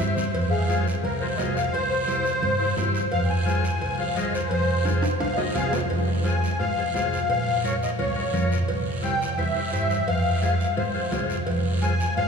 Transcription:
0.00 G2 E4 G4 C5 E5, cowbell, low timbale, short guiro
0.16 C5, low conga, short guiro
0.34 F2, cowbell, long guiro
0.50 G#4 F5
0.69 F4 G#4 C5, cowbell, high conga, short guiro
0.88 short guiro
1.03 C2 A#4, cowbell, high conga, long guiro
1.20 F4 G#4 A#4 C5
1.38 C2 F4 G#4 C5 D#5, cowbell, high conga, low timbale, short guiro
1.56 F5, short guiro
1.73 C2 C5, cowbell, long guiro
2.07 E4 G4 C5, cowbell, high conga, short guiro
2.26 short guiro
2.42 G2, cowbell, high conga, low conga, long guiro
2.59 E4 G4 C5
2.77 G2 E4 G4 C5, cowbell, high conga, low conga, low timbale, short guiro
2.95 short guiro
3.12 F2 F5, cowbell, long guiro
3.25 G5
3.30 G#5
3.45 F4 G#4 C5, cowbell, high conga, short guiro
3.64 short guiro
3.81 C2, cowbell, long guiro
3.98 F4 G#4 C5 F5
4.16 C2 F4 G#4 C5 D#5, cowbell, high conga, short guiro
4.34 C5, short guiro
4.48 F2 B4, cowbell
4.52 C5, long guiro
4.85 F4 G#4 C5, cowbell, high conga, high timbale, short guiro
5.02 high timbale, short guiro
5.20 C2 F5, cowbell, high conga, low conga, high timbale, long guiro
5.37 F4 G#4 A#4 D#5, low timbale
5.54 C2 F4 G#4 C5 F5, cowbell, high conga, low conga, short guiro
5.73 low timbale, short guiro
5.90 F2, cowbell, long guiro
6.24 F4 G#4 C5 G#5, cowbell, high conga, short guiro
6.44 short guiro
6.59 G#2 F4 G#4 C5 F5, cowbell, long guiro
6.78 F4 G#4 C5
6.94 C2 F4 G#4 C5 F5, cowbell, high conga, low timbale, short guiro
7.13 short guiro
7.29 A#1 F5, cowbell, long guiro
7.64 F4 A#4 C#5, cowbell, high conga, short guiro
7.83 D#5, short guiro
7.99 C#2 F4 A#4 C#5, cowbell, high conga, low conga, long guiro
8.16 F4 A#4 C#5
8.33 F2 F4 A#4 C#5, cowbell, high conga, low conga, short guiro
8.52 short guiro
8.68 C2, cowbell, long guiro
9.02 E4 G4 C5 G5, cowbell, high conga, short guiro
9.22 short guiro
9.37 E2 E4 G4 C5 E5, cowbell, high conga, long guiro
9.55 E4 G4 C5
9.72 G2 E4 G4 C5 E5, cowbell, high conga, short guiro
9.90 short guiro
10.08 F2 F5, cowbell, long guiro
10.42 F4 G#4 C5 F5, cowbell, high conga, short guiro
10.60 short guiro
10.76 G#2 F4 G#4 C5, cowbell, high conga, low conga, long guiro
10.94 F4 G#4 C5
11.11 C2 F4 G#4 C5, cowbell, high conga, low conga, low timbale, short guiro
11.30 short guiro
11.47 F2, cowbell, long guiro
11.82 F4 G#4 C5 G#5, cowbell, high conga, short guiro
12.00 short guiro
12.16 G#2 F4 G#4 C5 F5, cowbell, high conga, long guiro

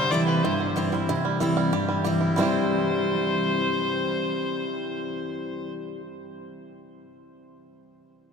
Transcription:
Already playing: C3 G3 C4 G4 C5
0.11 E3 G3 C4 E4 D5
0.27 G4 B4
0.43 G2 E4 C5
0.60 C4
0.76 E3 G3 C4 E4 G4
0.92 G3 C4 E4
1.09 C3 E4
1.25 G3
1.40 E3 G3 C4 E4
1.57 G3
1.73 G2 G4
1.89 G3
2.04 E3 G3 C4 E4 G4
2.21 E4
2.36 C3 E3 G3 C4 E4 C5
2.41 E4 G4

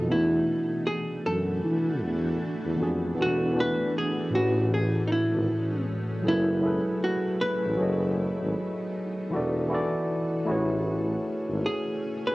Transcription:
Already playing: B2 C4 D#4 F#4 A4
0.07 E2 E3 A3 B3 D4 F#4
0.11 A3 E4 F#4
0.87 G#4
1.26 F#2 A4
1.64 E3
2.03 E2
2.65 E2
2.76 F2 E3 B3 D4
2.81 F#4 G#4
3.15 E3 B3 D4
3.19 E1 F#4 A4
3.53 E3 B3 D4
3.57 A3 F#4 B4
3.98 G#4
4.30 A1 A2 E3 G#3 A3 C#4 F#4
4.35 F#4 G#4 B4
4.74 G#4
5.07 D#4
5.12 E4
5.34 G#1
6.22 F#1 F#3 A3 E4 G#4 B4 G#5
6.27 E4 A4 B4
6.61 F#3 E4 G#4
6.66 A4 B4
7.04 F#4
7.41 B4
7.66 A1
7.77 F#1 F#3 A3 B3 D#4 F#4 G#4 A4
7.81 C#5 D#5
8.42 G#1
9.30 E1 E3 E4 F#4
9.35 A4 D5
9.69 E3 E4 F#4
9.73 A4 D5
10.46 A1 A3 C#4 E4 F#4 G#4
10.50 G#4 B4 C#5
11.50 G#1
11.66 G#4
12.27 B4

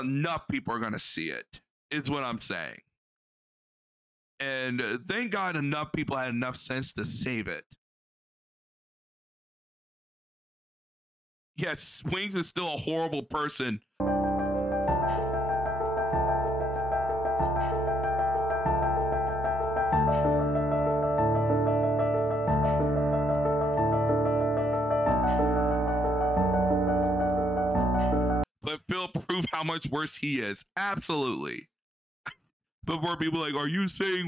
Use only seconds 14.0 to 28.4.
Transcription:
Already playing: C2 G2 D4 C5 D5 G5 C6 D6 G6 C7
14.07 D5 G5
14.24 G5
14.38 D5 G5
14.54 C5
14.72 D5 G5
14.88 C#2 A5
15.02 E5 G5
15.17 A4
15.33 E5 G5
15.49 G5
15.66 E5 G5
15.80 A4
15.97 E5 G5
16.13 C#2 A5
16.28 E5 G5
16.45 A4
16.60 E5 G5
16.76 G5
16.92 E5 G5
17.09 A4
17.25 E5 G5
17.39 C#2 A5
17.56 E5 G5
17.72 A4
17.87 E5 G5
18.04 G5
18.18 E5 G5
18.35 A4
18.50 E5 G5
18.65 C#2 A5
18.82 E5 G5
18.97 A4
19.12 E5 G5
19.29 G5
19.44 E5 G5
19.60 A4
19.76 E5 G5
19.93 D2 A5
20.07 D5 E5
20.24 D4 A4
20.39 D5 E5
20.55 E5
20.71 D5 E5
20.86 A4
21.02 D5 E5
21.18 A2 A5
21.34 D5 E5
21.50 D4 A4
21.66 D5 E5
21.83 E5
21.99 D5 E5
22.14 A4
22.30 D5 E5
22.47 D2 A5
22.63 D5 E5
22.79 D4 A4
22.96 D5 E5
23.13 E5
23.29 D5 E5
23.45 A4
23.61 D5 E5
23.77 A2 A5
23.92 D5 E5
24.09 D4 A4
24.25 D5 E5
24.41 E5
24.57 D5 E5
24.73 A4
24.90 D5 E5
25.06 B1 A5
25.23 D5 F#5
25.39 D4 A4
25.56 D5 F#5
25.71 F#5
25.87 D5 F#5
26.04 A4
26.20 D5 F#5
26.37 F#2 A5
26.53 D5 F#5
26.70 D4 A4
26.87 D5 F#5
27.03 F#5
27.19 D5 F#5
27.38 A4
27.56 D5 F#5
27.75 B1 A5
27.94 D5 F#5
28.12 D4 A4
28.30 D5 F#5

